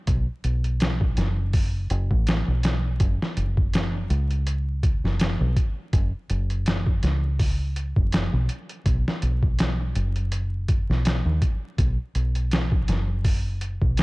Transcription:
0.07 0.26 B1 loud
0.07 kick loud
0.07 closed hi-hat medium
0.44 1.14 B1 medium
0.44 closed hi-hat medium
0.64 closed hi-hat soft
0.80 snare loud
0.80 closed hi-hat medium
1.01 kick medium
1.17 1.90 F#1 medium
1.17 snare soft
1.17 closed hi-hat medium
1.53 kick loud
1.53 open hi-hat medium
1.90 2.09 F#1 loud
1.90 closed hi-hat medium
2.11 2.43 A1 medium
2.11 kick medium
2.27 snare loud
2.27 closed hi-hat medium
2.48 2.97 B1 medium
2.63 snare loud
2.63 closed hi-hat medium
3.00 3.18 F#1 medium
3.00 kick loud
3.00 closed hi-hat medium
3.22 snare soft
3.37 4.07 F#1 medium
3.37 closed hi-hat medium
3.57 kick medium
3.73 snare medium
3.73 closed hi-hat medium
4.10 5.00 C#2 loud
4.10 closed hi-hat medium
4.31 closed hi-hat soft
4.47 closed hi-hat medium
4.83 kick loud
4.83 closed hi-hat medium
5.04 5.36 F#1 medium
5.04 snare soft
5.20 snare loud
5.20 closed hi-hat medium
5.41 5.55 B1 loud
5.56 kick medium
5.56 closed hi-hat medium
5.93 6.11 F#1 medium
5.93 kick loud
5.93 closed hi-hat medium
6.30 7.00 F#1 medium
6.30 closed hi-hat medium
6.50 closed hi-hat soft
6.66 snare loud
6.66 closed hi-hat medium
6.87 kick medium
7.03 7.93 C#2 loud
7.03 snare soft
7.03 closed hi-hat medium
7.39 kick loud
7.39 open hi-hat medium
7.76 closed hi-hat medium
7.96 8.28 F#1 medium
7.96 kick medium
8.12 snare loud
8.12 closed hi-hat medium
8.33 8.47 B1 loud
8.49 closed hi-hat medium
8.69 closed hi-hat soft
8.86 9.04 B1 loud
8.86 kick loud
8.86 closed hi-hat medium
9.08 snare soft
9.22 9.93 B1 medium
9.22 closed hi-hat medium
9.43 kick medium
9.59 snare loud
9.59 closed hi-hat medium
9.95 10.85 F#1 loud
9.95 closed hi-hat medium
10.16 closed hi-hat soft
10.32 closed hi-hat medium
10.68 kick loud
10.68 closed hi-hat medium
10.90 11.21 B1 medium
10.90 snare soft
11.05 snare loud
11.05 closed hi-hat medium
11.26 11.40 D#2 loud
11.42 kick medium
11.42 closed hi-hat medium
11.78 11.97 B1 loud
11.78 kick loud
11.78 closed hi-hat medium
12.15 12.85 B1 medium
12.15 closed hi-hat medium
12.35 closed hi-hat soft
12.51 snare loud
12.51 closed hi-hat medium
12.72 kick medium
12.88 13.78 F#1 loud
12.88 snare soft
12.88 closed hi-hat medium
13.25 kick loud
13.25 open hi-hat medium
13.61 closed hi-hat medium
13.82 14.02 B1 medium
13.82 kick medium
13.97 snare loud
13.97 closed hi-hat medium

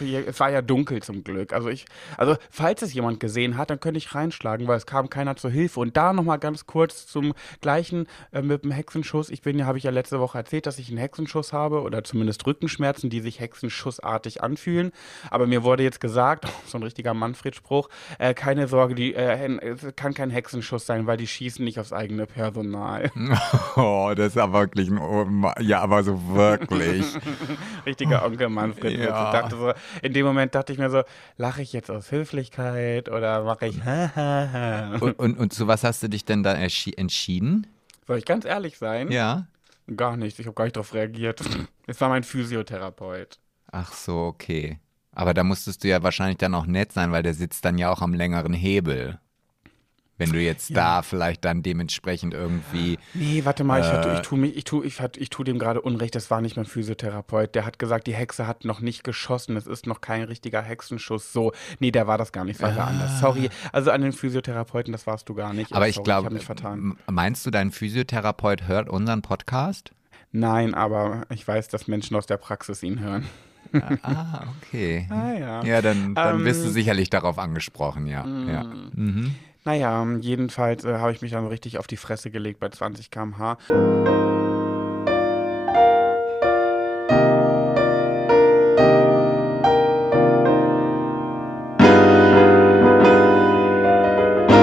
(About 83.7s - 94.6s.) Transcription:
83.70 86.04 G#2 medium
83.70 86.05 F3 soft
83.70 86.05 C4 medium
83.70 84.03 D#4 medium
83.70 84.08 A#4 loud
84.06 85.04 D#4 medium
84.06 85.10 C5 medium
85.07 85.65 F4 medium
85.07 85.70 D5 medium
85.68 85.74 G5 medium
85.74 86.25 A#4 medium
85.74 86.24 F5 medium
86.42 87.06 F4 medium
86.42 87.11 D5 medium
87.09 88.77 C3 medium
87.09 88.77 D#3 soft
87.09 88.78 A#3 medium
87.09 87.74 G4 medium
87.09 87.72 D#5 medium
87.76 88.27 F4 medium
87.76 88.31 D5 loud
88.29 88.75 D4 medium
88.29 88.74 A#4 loud
88.77 89.75 C3 medium
88.77 89.75 D#3 medium
88.77 89.76 A#3 medium
88.77 89.61 G4 medium
88.77 89.67 D#5 loud
89.64 90.10 A#4 medium
89.64 90.09 G5 loud
90.12 90.43 C3 soft
90.12 90.43 D#3 soft
90.12 90.43 A#3 soft
90.12 90.45 F4 medium
90.12 90.44 D5 medium
90.45 91.44 D#4 medium
90.45 91.43 C5 medium
91.80 92.29 G2 loud
91.80 92.30 B3 loud
91.80 92.30 D#4 loud
91.80 92.31 F4 loud
91.80 92.31 G#4 loud
91.84 92.31 B4 loud
92.33 92.78 G2 medium
92.33 92.79 B3 medium
92.33 92.79 D#4 medium
92.33 92.80 F4 medium
92.33 92.80 G#4 medium
92.37 92.81 B4 loud
92.81 92.99 G2 medium
92.81 92.99 B3 medium
92.81 93.00 D#4 medium
92.81 93.01 F4 medium
92.81 93.01 G#4 medium
92.86 93.02 B4 medium
93.00 94.24 G2 loud
93.00 94.25 B3 medium
93.00 94.25 D#4 medium
93.00 93.84 F4 medium
93.00 93.84 G#4 medium
93.05 93.85 B4 loud
93.84 94.02 D5 medium
93.84 94.02 F5 medium
94.04 94.16 B4 medium
94.04 94.17 D#5 medium
94.18 94.35 G#4 medium
94.18 94.36 B4 medium
94.37 94.51 F4 medium
94.37 94.63 G#4 medium
94.49 94.63 G#2 loud
94.49 94.63 C4 loud
94.49 94.63 D4 loud
94.49 94.63 D#4 loud
94.49 94.63 F4 loud
94.53 94.63 A#4 loud

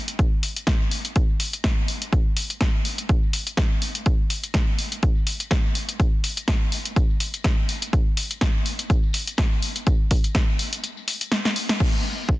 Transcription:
0.08 closed hi-hat medium
0.08 tambourine soft
0.19 kick loud
0.19 closed hi-hat medium
0.43 open hi-hat loud
0.43 tambourine loud
0.56 closed hi-hat medium
0.56 tambourine soft
0.67 kick loud
0.67 snare loud
0.67 closed hi-hat soft
0.91 open hi-hat medium
0.91 tambourine medium
1.05 closed hi-hat medium
1.05 tambourine soft
1.16 kick loud
1.16 closed hi-hat soft
1.29 tambourine soft
1.40 open hi-hat loud
1.40 tambourine loud
1.53 closed hi-hat medium
1.53 tambourine soft
1.64 kick loud
1.64 snare loud
1.64 closed hi-hat soft
1.77 tambourine soft
1.87 open hi-hat medium
1.87 tambourine medium
2.02 closed hi-hat medium
2.02 tambourine soft
2.13 kick loud
2.13 closed hi-hat soft
2.37 open hi-hat loud
2.37 tambourine loud
2.50 closed hi-hat medium
2.50 tambourine soft
2.61 kick loud
2.61 snare loud
2.61 closed hi-hat soft
2.74 tambourine soft
2.85 open hi-hat medium
2.85 tambourine medium
2.98 closed hi-hat medium
2.98 tambourine soft
3.09 kick loud
3.09 closed hi-hat soft
3.23 tambourine soft
3.33 open hi-hat loud
3.33 tambourine loud
3.47 closed hi-hat medium
3.47 tambourine soft
3.57 kick loud
3.57 snare loud
3.57 closed hi-hat soft
3.71 tambourine soft
3.82 open hi-hat medium
3.82 tambourine medium
3.95 closed hi-hat medium
3.95 tambourine soft
4.06 kick loud
4.06 closed hi-hat soft
4.06 tambourine medium
4.30 open hi-hat loud
4.30 tambourine medium
4.43 closed hi-hat medium
4.43 tambourine soft
4.54 kick loud
4.54 snare loud
4.54 closed hi-hat soft
4.78 open hi-hat medium
4.78 tambourine medium
4.92 closed hi-hat medium
4.92 tambourine soft
5.03 kick loud
5.03 closed hi-hat soft
5.15 tambourine soft
5.27 open hi-hat loud
5.27 tambourine medium
5.40 closed hi-hat medium
5.40 tambourine soft
5.51 kick loud
5.51 snare loud
5.51 closed hi-hat soft
5.65 tambourine soft
5.75 open hi-hat medium
5.75 tambourine medium
5.88 closed hi-hat medium
5.88 tambourine soft
6.00 kick loud
6.00 closed hi-hat medium
6.24 open hi-hat loud
6.24 tambourine medium
6.36 closed hi-hat medium
6.36 tambourine soft
6.48 kick loud
6.48 snare loud
6.48 closed hi-hat medium
6.72 open hi-hat medium
6.72 tambourine medium
6.85 closed hi-hat medium
6.85 tambourine soft
6.96 kick loud
6.96 closed hi-hat soft
6.96 tambourine medium
7.10 tambourine soft
7.20 open hi-hat loud
7.20 tambourine medium
7.34 closed hi-hat medium
7.34 tambourine soft
7.44 kick loud
7.44 snare loud
7.44 closed hi-hat medium
7.58 tambourine soft
7.69 open hi-hat medium
7.69 tambourine medium
7.82 closed hi-hat medium
7.82 tambourine soft
7.93 kick loud
7.93 closed hi-hat medium
8.17 open hi-hat loud
8.17 tambourine medium
8.30 closed hi-hat medium
8.30 tambourine soft
8.41 kick loud
8.41 snare loud
8.41 closed hi-hat medium
8.65 open hi-hat medium
8.65 tambourine medium
8.79 closed hi-hat medium
8.79 tambourine soft
8.90 kick loud
8.90 closed hi-hat medium
8.90 tambourine medium
9.03 tambourine soft
9.13 open hi-hat medium
9.13 tambourine medium
9.27 closed hi-hat medium
9.27 tambourine soft
9.37 kick loud
9.37 snare loud
9.37 closed hi-hat medium
9.37 tambourine soft
9.52 tambourine soft
9.62 open hi-hat medium
9.62 tambourine medium
9.76 closed hi-hat medium
9.76 tambourine soft
9.87 kick loud
9.87 closed hi-hat medium
9.87 tambourine soft
10.11 kick medium
10.11 open hi-hat loud
10.11 tambourine medium
10.24 closed hi-hat medium
10.24 tambourine soft
10.35 kick loud
10.35 snare loud
10.35 closed hi-hat medium
10.35 tambourine medium
10.49 tambourine soft
10.59 open hi-hat medium
10.59 tambourine medium
10.73 closed hi-hat medium
10.73 tambourine soft
10.84 closed hi-hat medium
10.84 tambourine medium
10.97 tambourine soft
11.08 open hi-hat loud
11.08 tambourine medium
11.21 closed hi-hat medium
11.21 tambourine soft
11.32 snare loud
11.32 closed hi-hat medium
11.32 tambourine soft
11.45 snare medium
11.45 tambourine soft
11.56 open hi-hat medium
11.56 tambourine medium
11.69 snare loud
11.69 closed hi-hat medium
11.80 kick loud
11.80 crash medium
12.29 kick loud

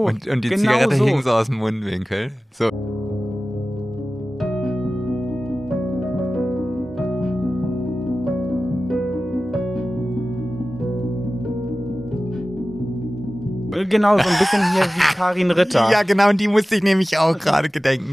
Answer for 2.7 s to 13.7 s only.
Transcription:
2.70 3.06 C#2 medium
2.70 3.09 G#2 medium
2.70 2.87 G#3 soft
2.70 3.00 C#4 soft
2.70 3.75 G#4 medium
2.87 3.22 G#3 soft
3.09 3.44 G#2 soft
3.31 3.66 G#3 soft
3.54 3.89 G#2 soft
3.76 4.11 G#3 soft
3.98 4.33 C#4 soft
4.19 4.41 G#3 soft
4.40 5.67 B1 medium
4.40 5.70 D#5 loud
4.63 4.97 B3 soft
4.85 5.19 F#2 soft
5.07 5.41 B3 soft
5.28 5.63 D#4 soft
5.50 5.84 B3 soft
5.71 6.06 F#2 soft
5.71 6.03 C#5 medium
5.93 6.27 B3 soft
6.02 6.19 D#5 medium
6.14 6.48 F#2 soft
6.18 6.35 C#5 medium
6.34 6.69 B3 medium
6.34 6.99 B4 medium
6.56 6.90 D#4 soft
6.77 7.12 B3 soft
6.97 8.23 B1 medium
6.97 8.26 D#5 medium
7.20 7.55 F#2 soft
7.42 7.76 B3 soft
7.64 7.97 F#2 medium
7.85 8.19 D#4 soft
8.06 8.40 B3 soft
8.27 8.61 F#2 soft
8.27 8.90 C#5 medium
8.49 8.82 B3 medium
8.71 9.03 F#2 soft
8.90 9.24 B3 medium
8.90 9.53 B4 medium
9.13 9.45 D#4 soft
9.33 9.53 B3 soft
9.53 10.76 B1 medium
9.53 10.80 C#5 loud
9.75 10.08 A#3 soft
9.96 10.29 B2 soft
10.17 10.50 A#3 medium
10.38 10.71 D#4 soft
10.60 10.93 A#3 soft
10.80 12.08 B1 medium
10.80 11.44 B4 medium
11.03 11.36 B2 soft
11.24 11.58 A#3 soft
11.45 11.81 B2 soft
11.45 12.11 A#4 medium
11.68 12.03 D#4 soft
11.90 12.25 A#3 soft
12.11 13.41 B1 soft
12.11 13.72 G#4 medium
12.35 12.70 B2 soft
12.57 12.92 A#3 soft
12.79 13.14 B2 soft
13.02 13.36 D#4 soft
13.24 13.58 A#3 soft
13.45 13.72 B1 soft
13.68 13.72 B2 soft

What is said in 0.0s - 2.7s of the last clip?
Und, und die genau Zigarette so. hing so aus dem Mundwinkel. So.